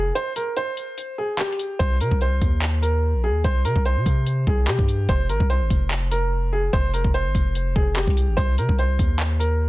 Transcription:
Already playing: 808-style bass F1, upright piano G#4
0.15 upright piano C5, closed hi-hat
0.36 upright piano A#4, closed hi-hat
0.57 upright piano C5, closed hi-hat
0.77 closed hi-hat
0.98 closed hi-hat
1.18 upright piano G#4
1.39 upright piano G4, clap, closed hi-hat
1.46 closed hi-hat
1.53 closed hi-hat
1.59 closed hi-hat
1.79 808-style bass C2, upright piano C5, kick, closed hi-hat
2.00 808-style bass C3, upright piano A#4, closed hi-hat
2.11 808-style bass C2, kick
2.21 upright piano C5, closed hi-hat
2.42 808-style bass D#2, kick, closed hi-hat
2.62 clap, closed hi-hat
2.82 upright piano A#4, closed hi-hat
3.14 808-style bass A#1
3.24 upright piano G#4
3.29 808-style bass D#2
3.44 808-style bass C2, upright piano C5, kick, closed hi-hat
3.65 808-style bass C3, upright piano A#4, closed hi-hat
3.76 808-style bass C2, kick
3.85 upright piano C5, closed hi-hat
3.96 808-style bass C3
4.06 808-style bass C3, kick, closed hi-hat
4.27 closed hi-hat
4.47 808-style bass C2, upright piano G#4, kick
4.68 808-style bass C3, upright piano G4, clap, closed hi-hat
4.79 808-style bass G2, kick
4.88 closed hi-hat
5.09 808-style bass F1, upright piano C5, kick, closed hi-hat
5.29 808-style bass G#1, upright piano A#4, closed hi-hat
5.40 808-style bass C2, kick
5.50 upright piano C5, closed hi-hat
5.61 808-style bass G#1
5.70 808-style bass F1, kick, closed hi-hat
5.91 clap, closed hi-hat
6.11 upright piano A#4, closed hi-hat
6.53 upright piano G#4
6.73 808-style bass F1, upright piano C5, kick, closed hi-hat
6.94 upright piano A#4, closed hi-hat
7.04 808-style bass F1, kick
7.14 upright piano C5, closed hi-hat
7.25 808-style bass G#1
7.35 808-style bass F1, kick, closed hi-hat
7.55 closed hi-hat
7.76 808-style bass F1, upright piano G#4, kick
7.96 upright piano G4, clap, closed hi-hat
8.03 closed hi-hat
8.07 808-style bass C2, kick, closed hi-hat
8.17 closed hi-hat
8.28 808-style bass G#1
8.37 808-style bass C2, upright piano C5, kick, closed hi-hat
8.58 808-style bass C3, upright piano A#4, closed hi-hat
8.69 808-style bass C2, kick
8.79 upright piano C5, closed hi-hat
8.99 808-style bass D#2, kick, closed hi-hat
9.20 clap, closed hi-hat
9.39 upright piano A#4, closed hi-hat

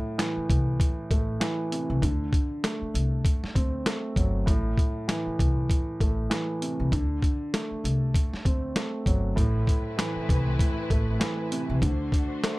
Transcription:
Already playing: grand piano A2
0.18 grand piano E3, snare, closed hi-hat
0.37 muted upright bass stroke
0.50 upright bass C2, kick, closed hi-hat
0.80 kick, closed hi-hat
1.11 upright bass A1, grand piano A3, kick, closed hi-hat
1.40 grand piano E3, snare, closed hi-hat
1.72 grand piano C3, closed hi-hat
1.90 upright bass C2
2.02 upright bass D2, grand piano D3, kick, closed hi-hat
2.33 kick, closed hi-hat
2.64 grand piano A3, snare, closed hi-hat
2.82 muted upright bass stroke
2.94 upright bass C2, closed hi-hat
3.25 kick, closed hi-hat
3.43 muted upright bass stroke, snare
3.55 upright bass D2, grand piano C4, kick, closed hi-hat
3.86 grand piano A3, snare, closed hi-hat
4.16 upright bass G1, grand piano F#3, kick, closed hi-hat
4.46 upright bass A1, grand piano A2, kick, closed hi-hat
4.78 kick, closed hi-hat
5.08 grand piano E3, snare, closed hi-hat
5.27 muted upright bass stroke
5.39 upright bass C2, kick, closed hi-hat
5.70 kick, closed hi-hat
6.00 upright bass A1, grand piano A3, kick, closed hi-hat
6.30 grand piano E3, snare, closed hi-hat
6.61 grand piano C3, closed hi-hat
6.80 upright bass C2
6.92 upright bass D2, grand piano D3, kick, closed hi-hat
7.22 kick, closed hi-hat
7.54 grand piano A3, snare, closed hi-hat
7.71 muted upright bass stroke
7.84 upright bass C2, closed hi-hat
8.14 kick, closed hi-hat
8.33 muted upright bass stroke, snare
8.45 upright bass D2, grand piano C4, kick, closed hi-hat
8.76 grand piano A3, snare, closed hi-hat
9.06 upright bass G1, grand piano F#3, kick, closed hi-hat
9.36 upright bass A1, grand piano A2, string section A3 C4 E4 B4, kick, closed hi-hat
9.67 kick, closed hi-hat
9.98 grand piano E3, snare, closed hi-hat
10.16 muted upright bass stroke
10.29 upright bass C2, kick, closed hi-hat
10.59 kick, closed hi-hat
10.90 upright bass A1, grand piano A3, kick, closed hi-hat
11.20 grand piano E3, snare, closed hi-hat
11.51 grand piano C3, closed hi-hat
11.70 upright bass C2
11.82 upright bass D2, grand piano D3, string section A3 D4 F#4 C5, kick, closed hi-hat
12.12 kick, closed hi-hat
12.43 grand piano A3, snare, closed hi-hat

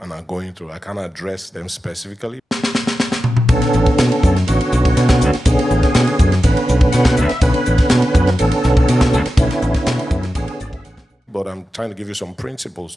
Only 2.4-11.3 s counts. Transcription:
2.51 snare
2.64 snare
2.75 snare
2.87 snare
3.00 snare
3.12 snare
3.24 mid tom
3.37 mid tom
3.49 fingered electric bass B1, tonewheel organ D3 B3 C#4 A4, kick, hi-hat pedal, ride
3.62 snare, ride
3.73 fingered electric bass A1, hi-hat pedal
3.86 kick, ride
3.98 fingered electric bass B2, snare, hi-hat pedal, ride
4.12 ride
4.23 fingered electric bass F#2, kick, hi-hat pedal
4.36 snare, ride
4.47 fingered electric bass A1, tonewheel organ D3 B3 C#4 F#4, hi-hat pedal, ride
4.61 ride
4.72 fingered electric bass B1, hi-hat pedal
4.85 kick, ride
4.97 fingered electric bass B2, snare, hi-hat pedal, ride
5.09 kick, snare, ride
5.21 fingered electric bass D2, hi-hat pedal
5.33 snare, ride
5.45 fingered electric bass B1, tonewheel organ D3 B3 C#4 G#4, kick, hi-hat pedal, ride
5.59 ride
5.70 fingered electric bass A1, hi-hat pedal
5.83 kick, snare, ride
5.95 fingered electric bass B2, snare, hi-hat pedal, ride
6.07 ride
6.19 fingered electric bass F#2, kick, hi-hat pedal
6.32 snare, ride
6.43 fingered electric bass A1, tonewheel organ D3 B3 C#4 B4, kick, hi-hat pedal, ride
6.57 ride
6.69 fingered electric bass B1, hi-hat pedal
6.81 kick, ride
6.92 fingered electric bass B2, tonewheel organ F#5, snare, hi-hat pedal, ride
7.05 kick, snare, ride
7.17 fingered electric bass D2, tonewheel organ E5, hi-hat pedal
7.29 muted fingered electric bass stroke, snare, ride
7.41 fingered electric bass B1, tonewheel organ D3 B3 C#4 B4, kick, hi-hat pedal, ride
7.54 ride
7.65 fingered electric bass A1, hi-hat pedal
7.78 kick, snare, ride
7.90 fingered electric bass B2, snare, hi-hat pedal, ride
8.02 ride
8.14 fingered electric bass F#2, kick, hi-hat pedal
8.27 snare, ride
8.39 fingered electric bass A1, tonewheel organ D3 B3 C#4 A4, hi-hat pedal, ride
8.52 ride
8.64 fingered electric bass B1, snare, hi-hat pedal
8.77 kick, ride
8.88 fingered electric bass B2, hi-hat pedal, ride
9.01 kick, snare, ride
9.13 fingered electric bass D2, hi-hat pedal
9.26 snare, ride
9.37 fingered electric bass B1, tonewheel organ D3 B3 C#4 E4, kick, hi-hat pedal, ride
9.51 snare, ride
9.62 fingered electric bass A1, hi-hat pedal
9.74 kick, snare, ride
9.86 fingered electric bass B2, snare, hi-hat pedal, ride
9.99 ride
10.11 fingered electric bass F#2, kick, hi-hat pedal
10.23 snare, ride
10.35 fingered electric bass A1, tonewheel organ D3 B3 C#4 G#4, kick, hi-hat pedal, ride
10.48 ride
10.60 fingered electric bass G#1, tonewheel organ D5, hi-hat pedal
10.73 tonewheel organ E5, kick, ride
10.84 fingered electric bass A1, tonewheel organ F#5, snare, hi-hat pedal, ride
10.97 kick, snare, ride
11.09 fingered electric bass B1, hi-hat pedal
11.22 ride

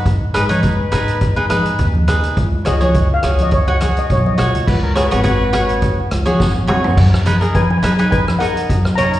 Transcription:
Already playing: steel pan F#5
0.06 upright bass G#2, kick, closed hi-hat
0.34 upright bass G#2, cavaquinho D#4 G#4 B4, trumpet B4, cross-stick, closed hi-hat
0.49 cavaquinho D#4 G#4 B4, trumpet C#5, closed hi-hat, high conga
0.62 trumpet B4, kick, closed hi-hat, low conga
0.92 upright bass G#2, cavaquinho D#4 G#4 B4, cross-stick, closed hi-hat, low conga
1.08 closed hi-hat
1.21 kick, closed hi-hat
1.36 cavaquinho D#4 G#4 B4
1.50 cavaquinho D#4 G#4 B4, cross-stick, closed hi-hat, high conga
1.65 closed hi-hat
1.79 upright bass D#2, kick, closed hi-hat
1.95 high conga
2.08 cavaquinho D#4 G#4 B4, cross-stick, closed hi-hat, low conga
2.23 closed hi-hat
2.37 upright bass C#2, kick, closed hi-hat
2.65 upright bass C#2, cavaquinho F#4 G#4 C#5, steel pan D#5, cross-stick, closed hi-hat, low conga
2.81 cavaquinho F#4 G#4 C#5, steel pan C#5, closed hi-hat, high conga
2.94 kick, closed hi-hat, low conga
3.14 steel pan F5
3.23 upright bass C#2, cavaquinho F#4 G#4 C#5, cross-stick, closed hi-hat, low conga
3.39 closed hi-hat, high conga
3.43 steel pan D#5
3.51 steel pan C#5, kick, closed hi-hat
3.68 cavaquinho F#4 G#4 C#5, steel pan F#5
3.81 cavaquinho F#4 G#4 C#5, cross-stick, closed hi-hat, high conga
3.97 steel pan D#5, closed hi-hat
4.10 upright bass B1, steel pan C#5, kick, closed hi-hat
4.26 steel pan D#5, high conga
4.38 upright bass C#2, cavaquinho F#4 G#4 C#5, cross-stick, closed hi-hat, low conga
4.55 closed hi-hat, low conga
4.67 upright bass C#2, trumpet B4, kick, crash
4.82 trumpet A#4
4.95 cavaquinho F#4 G#4 C#5, trumpet B4, cross-stick, closed hi-hat
5.11 upright bass G#1, cavaquinho F#4 G#4 C#5, closed hi-hat
5.24 cavaquinho F#4 G#4 C#5, kick, closed hi-hat
5.53 cavaquinho F#4 G#4 C#5, cross-stick, closed hi-hat, low conga
5.69 closed hi-hat
5.82 kick, closed hi-hat
6.11 upright bass C#2, cross-stick, closed hi-hat
6.26 cavaquinho F#4 G#4 C#5, closed hi-hat, high conga
6.40 upright bass G#1, kick, snare, low conga
6.56 high conga
6.67 upright bass F2, cavaquinho F#4 G#4 C#5, mid tom, low conga
6.84 floor tom
6.97 upright bass F#2, kick, crash
7.12 upright bass F#2, cross-stick
7.26 cavaquinho D#4 G#4 B4, closed hi-hat, high conga, low conga
7.41 cavaquinho D#4 G#4 A#4, closed hi-hat
7.55 steel pan B4 G#5, kick, closed hi-hat, high conga
7.62 steel pan G#5
7.70 steel pan G#5, high conga
7.78 steel pan G#5
7.83 upright bass F#3, cavaquinho D#4 G#4 B4, steel pan G#5, cross-stick, closed hi-hat, low conga
7.92 steel pan G#5
7.99 cavaquinho D#4 G#4 B4, steel pan G#5, closed hi-hat
8.11 steel pan B4 G#5, kick, closed hi-hat
8.28 cross-stick, high conga
8.39 cavaquinho D#4 G#4 D#5, steel pan A#4 F#5, closed hi-hat
8.57 closed hi-hat
8.70 upright bass F#2, kick, closed hi-hat
8.85 cross-stick
8.95 cavaquinho D#4 G#4 A#4, steel pan C#5 A#5, closed hi-hat, low conga
9.03 steel pan A#5
9.12 steel pan A#5, closed hi-hat

